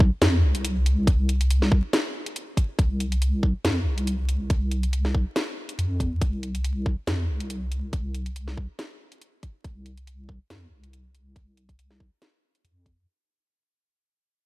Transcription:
0.00 0.10 C2 loud
0.00 kick loud
0.22 0.44 F2 loud
0.22 snare loud
0.22 closed hi-hat medium
0.43 1.06 C2 loud
0.55 closed hi-hat medium
0.65 closed hi-hat medium
0.86 closed hi-hat medium
1.07 1.82 C2 loud
1.07 kick loud
1.07 closed hi-hat medium
1.29 closed hi-hat medium
1.41 closed hi-hat medium
1.50 closed hi-hat medium
1.62 snare soft
1.72 kick loud
1.93 snare loud
1.93 closed hi-hat medium
2.26 closed hi-hat medium
2.36 closed hi-hat medium
2.57 kick medium
2.57 closed hi-hat medium
2.79 3.53 C2 loud
2.79 kick loud
2.79 closed hi-hat medium
3.00 closed hi-hat medium
3.12 closed hi-hat medium
3.22 closed hi-hat medium
3.43 kick loud
3.64 3.87 F2 loud
3.64 snare loud
3.64 closed hi-hat medium
3.86 4.49 C2 loud
3.98 closed hi-hat medium
4.07 closed hi-hat medium
4.29 closed hi-hat medium
4.50 5.25 C2 loud
4.50 kick loud
4.50 closed hi-hat medium
4.71 closed hi-hat soft
4.83 closed hi-hat medium
4.93 closed hi-hat medium
5.05 snare soft
5.14 kick loud
5.36 snare loud
5.36 closed hi-hat medium
5.69 closed hi-hat soft
5.79 6.20 F2 medium
5.79 closed hi-hat medium
6.00 kick medium
6.00 closed hi-hat soft
6.21 6.96 C2 loud
6.21 kick loud
6.21 closed hi-hat medium
6.43 closed hi-hat soft
6.55 closed hi-hat soft
6.64 closed hi-hat medium
6.86 kick loud
7.07 7.30 F2 loud
7.07 snare loud
7.07 closed hi-hat medium
7.29 7.92 C2 medium
7.40 closed hi-hat soft
7.50 closed hi-hat medium
7.72 closed hi-hat soft
7.93 8.67 C2 loud
7.93 kick loud
7.93 closed hi-hat medium
8.15 closed hi-hat soft
8.26 closed hi-hat soft
8.36 closed hi-hat medium
8.48 snare soft
8.57 kick loud
8.79 snare loud
8.79 closed hi-hat medium
9.12 closed hi-hat soft
9.22 closed hi-hat medium
9.43 kick medium
9.43 closed hi-hat soft
9.65 10.39 C2 loud
9.65 kick loud
9.65 closed hi-hat medium
9.86 closed hi-hat soft
9.98 closed hi-hat soft
10.07 closed hi-hat medium
10.29 kick medium
10.50 10.73 F2 loud
10.50 snare loud
10.50 closed hi-hat medium
10.72 11.35 C2 medium
10.83 closed hi-hat soft
10.93 closed hi-hat medium
11.15 closed hi-hat soft
11.36 kick loud
11.36 closed hi-hat medium
11.57 closed hi-hat medium
11.69 kick medium
11.69 closed hi-hat soft
11.79 closed hi-hat medium
11.91 snare soft
12.00 kick medium
12.22 snare loud
12.22 closed hi-hat medium
12.55 closed hi-hat soft
12.64 13.06 F2 medium
12.64 closed hi-hat medium
12.86 kick medium
12.86 closed hi-hat medium

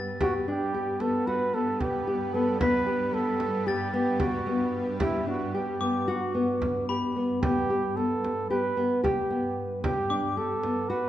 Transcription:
0.00 11.08 G2 medium
0.00 11.08 G3 medium
0.00 0.15 B3 medium
0.00 11.08 B3 medium
0.00 0.97 A6 medium
0.21 0.34 F#4 medium
0.21 0.45 G4 medium
0.21 frame drum medium
0.48 0.72 D4 medium
0.48 1.02 G4 medium
0.74 0.98 G4 medium
0.74 frame drum soft
1.00 1.25 B3 medium
1.00 1.29 A4 medium
1.00 frame drum soft
1.27 1.51 F#4 medium
1.27 1.56 B4 medium
1.27 frame drum soft
1.54 2.02 B3 medium
1.54 1.82 A4 medium
1.80 2.35 G4 medium
1.80 frame drum soft
2.07 2.31 G4 medium
2.33 2.58 B3 medium
2.33 2.60 A4 medium
2.60 2.84 B3 medium
2.60 3.16 B4 loud
2.60 3.64 B6 soft
2.60 frame drum medium
2.86 3.11 G4 medium
3.13 3.61 B3 medium
3.13 3.68 A4 medium
3.13 frame drum soft
3.40 frame drum soft
3.66 3.91 G4 medium
3.66 3.93 G4 medium
3.66 4.70 A6 medium
3.66 frame drum soft
3.94 4.17 B3 medium
3.94 4.23 G4 medium
4.20 4.81 F#4 medium
4.20 4.44 G4 medium
4.20 frame drum medium
4.47 4.95 B3 medium
5.00 5.26 E4 medium
5.00 5.24 G4 medium
5.00 frame drum medium
5.27 5.51 D4 medium
5.27 5.56 F#4 medium
5.54 5.78 G4 medium
5.54 6.10 G4 medium
5.81 6.05 B3 medium
5.81 6.85 D6 medium
6.08 6.32 F#4 medium
6.08 6.90 F#4 medium
6.34 6.83 B3 medium
6.34 frame drum soft
6.62 frame drum soft
6.89 7.14 G4 medium
6.89 7.94 B5 medium
7.16 7.41 B3 medium
7.43 7.67 B3 medium
7.43 7.98 G4 loud
7.43 frame drum medium
7.70 7.94 G4 medium
7.96 8.45 B3 medium
7.96 8.50 A4 medium
7.96 frame drum soft
8.24 frame drum soft
8.50 8.75 G4 medium
8.50 9.00 B4 medium
8.50 frame drum soft
8.77 9.01 B3 medium
9.03 9.28 G4 medium
9.03 9.60 G4 medium
9.03 frame drum soft
9.30 9.78 B3 medium
9.84 10.08 G4 medium
9.84 10.39 G4 medium
9.84 frame drum medium
10.10 10.34 D4 medium
10.10 11.08 D6 medium
10.37 10.61 G4 medium
10.37 10.91 A4 medium
10.37 frame drum soft
10.63 10.87 B3 medium
10.63 frame drum soft
10.89 11.08 F#4 medium
10.89 11.08 B4 loud
10.89 frame drum soft

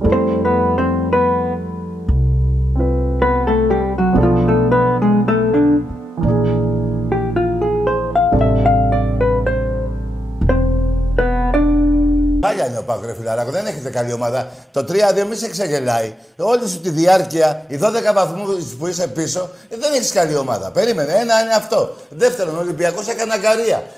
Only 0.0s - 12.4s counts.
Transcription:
0.01 2.06 F2 medium
0.01 4.15 G3 soft
0.01 4.16 A3 soft
0.01 4.17 E4 soft
0.06 4.16 A4 soft
0.12 0.42 C4 medium
0.12 0.42 C5 medium
0.45 0.76 B3 soft
0.45 0.75 B4 medium
0.78 1.09 C4 soft
0.78 1.09 C5 medium
1.13 1.52 B3 soft
1.13 1.52 B4 medium
2.08 4.13 C2 medium
2.76 4.16 C4 soft
2.76 4.17 F4 soft
2.80 4.18 B4 soft
3.22 3.51 B3 soft
3.22 3.47 B4 medium
3.47 3.81 A3 soft
3.47 3.81 A4 medium
3.70 3.93 G3 medium
3.70 3.93 G4 medium
3.98 4.16 F#3 soft
3.98 4.16 F#4 medium
4.13 5.84 B1 medium
4.13 6.22 F3 soft
4.13 6.23 B3 soft
4.13 6.23 D4 soft
4.18 6.25 A4 medium
4.23 4.54 F3 soft
4.23 4.53 F4 medium
4.48 4.83 A3 soft
4.48 4.72 A4 medium
4.72 4.96 B3 medium
4.72 4.95 B4 medium
5.02 5.20 G#3 soft
5.02 5.20 G#4 medium
5.28 5.53 A3 medium
5.28 5.58 A4 medium
5.54 5.75 D3 soft
5.54 5.75 D4 medium
5.89 muted upright bass stroke soft
6.17 8.30 E3 soft
6.17 8.32 A#3 soft
6.23 8.29 A#1 medium
6.23 8.31 D4 soft
6.28 8.35 G#4 soft
7.12 7.29 G4 medium
7.36 7.66 F4 medium
7.62 7.96 G#4 medium
7.87 8.10 C5 medium
8.15 8.33 F5 medium
8.31 10.37 A1 medium
8.31 12.43 C3 soft
8.31 12.43 G3 soft
8.31 12.43 D4 soft
8.31 12.43 A4 soft
8.41 8.65 E5 medium
8.66 9.00 F5 medium
8.92 9.14 D5 medium
9.21 9.38 B4 medium
9.46 9.85 C5 medium
10.41 12.43 E1 medium
10.49 11.11 C4 soft
10.49 11.11 C5 medium
11.18 11.49 B3 medium
11.18 11.48 B4 medium
11.54 12.43 D4 medium
11.54 12.43 D5 medium

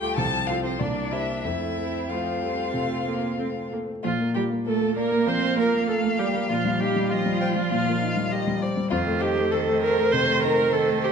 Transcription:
0.00 0.14 D2 medium
0.00 0.19 G3 soft
0.00 0.19 A3 soft
0.00 0.20 A3 soft
0.00 0.19 F4 soft
0.00 0.16 G4 medium
0.00 0.16 G5 medium
0.16 0.78 C2 soft
0.16 0.81 F3 soft
0.16 0.82 C4 soft
0.16 0.24 A4 medium
0.16 0.48 A5 medium
0.47 0.54 F4 soft
0.47 0.77 F4 soft
0.47 0.77 A4 soft
0.47 0.63 F5 medium
0.64 0.79 C4 soft
0.64 0.81 C5 soft
0.79 1.43 C2 soft
0.79 1.46 A#3 soft
0.79 1.10 D4 soft
0.79 1.47 D4 soft
0.79 1.14 D5 soft
1.11 1.19 E4 soft
1.11 1.41 G4 soft
1.11 1.42 C5 soft
1.11 1.43 E5 medium
1.44 2.70 F2 soft
1.44 2.03 A3 soft
1.44 3.83 C4 soft
1.44 2.12 E4 medium
1.44 2.10 E5 medium
1.78 2.29 A4 soft
2.09 2.43 F3 soft
2.09 2.61 A3 soft
2.09 3.72 F4 soft
2.09 3.71 F5 soft
2.42 2.76 G3 soft
2.42 2.93 A4 soft
2.74 3.26 C3 soft
2.74 3.06 A3 soft
3.06 3.38 A#3 soft
3.06 3.59 A4 soft
3.39 3.91 A3 soft
3.39 3.47 C4 soft
3.72 3.80 A#3 soft
3.72 4.04 A4 soft
4.03 5.24 A#2 soft
4.03 4.11 F3 medium
4.03 4.11 F4 medium
4.03 4.33 F4 medium
4.19 4.44 A#3 soft
4.34 4.43 G3 medium
4.34 4.60 F4 soft
4.34 4.42 G4 medium
4.34 4.43 G4 medium
4.50 4.75 A#3 soft
4.66 4.94 A3 medium
4.66 4.96 A4 medium
4.66 4.97 A4 medium
4.66 4.91 A#4 soft
4.81 5.06 A#3 soft
4.95 5.28 A#3 medium
4.95 5.30 A#4 medium
4.95 5.21 D5 soft
5.12 5.37 A#3 soft
5.26 5.52 F3 soft
5.26 5.58 C4 medium
5.26 5.59 C5 medium
5.26 5.58 C5 medium
5.26 7.13 F5 medium
5.43 5.67 A#3 soft
5.56 5.89 A#3 medium
5.56 5.82 F4 soft
5.56 5.88 A#4 medium
5.74 5.98 A#3 soft
5.88 6.20 A3 medium
5.88 5.96 A4 medium
5.88 6.21 A4 medium
5.88 6.13 A#4 soft
6.04 6.28 A#3 soft
6.18 6.48 G3 medium
6.18 6.26 G4 medium
6.18 6.49 G4 medium
6.18 6.43 D5 soft
6.35 6.50 A#3 soft
6.48 7.68 A#2 soft
6.48 6.82 F3 medium
6.48 6.81 F4 medium
6.48 6.57 F4 medium
6.65 6.89 G3 soft
6.79 7.12 G3 medium
6.79 7.05 D#4 soft
6.79 7.08 G4 medium
6.79 7.11 G4 medium
6.96 7.20 G3 soft
7.08 8.62 F3 medium
7.08 8.58 F4 medium
7.08 8.62 F4 medium
7.08 7.35 G4 soft
7.08 7.40 D#5 medium
7.26 7.50 G3 soft
7.41 7.65 C5 soft
7.41 7.49 G5 medium
7.56 7.80 G3 soft
7.71 8.88 A#2 soft
7.71 8.33 F5 medium
7.87 8.11 A#3 soft
8.02 8.26 D#4 soft
8.17 8.41 G3 soft
8.32 8.56 G4 soft
8.32 8.64 D#5 medium
8.47 8.71 G3 soft
8.62 8.86 C5 soft
8.62 8.91 D5 medium
8.77 8.92 G3 soft
8.90 10.10 F2 medium
8.90 9.48 D#3 medium
8.90 8.98 F4 medium
8.90 9.23 F4 medium
8.90 11.12 C5 medium
9.07 9.31 A3 soft
9.20 9.46 D#4 soft
9.20 9.28 G4 medium
9.20 9.52 G4 medium
9.38 9.62 A3 soft
9.51 10.11 D#3 medium
9.51 9.81 A4 medium
9.51 9.60 A4 medium
9.51 9.77 A4 soft
9.68 9.92 A3 soft
9.82 10.14 A#4 medium
9.82 10.13 A#4 medium
9.82 10.07 C5 soft
9.98 10.22 A3 soft
10.11 10.37 C3 soft
10.11 10.72 D#3 medium
10.11 10.42 C5 medium
10.11 10.44 C5 medium
10.29 10.53 A3 soft
10.42 10.68 D#4 medium
10.42 10.74 A#4 medium
10.42 10.75 A#4 medium
10.59 10.83 A3 soft
10.73 11.12 D#3 medium
10.73 11.03 A4 medium
10.73 11.04 A4 medium
10.73 10.98 A4 soft
10.89 11.12 A3 medium
11.03 11.12 G4 medium
11.03 11.11 G4 medium
11.03 11.12 C5 soft

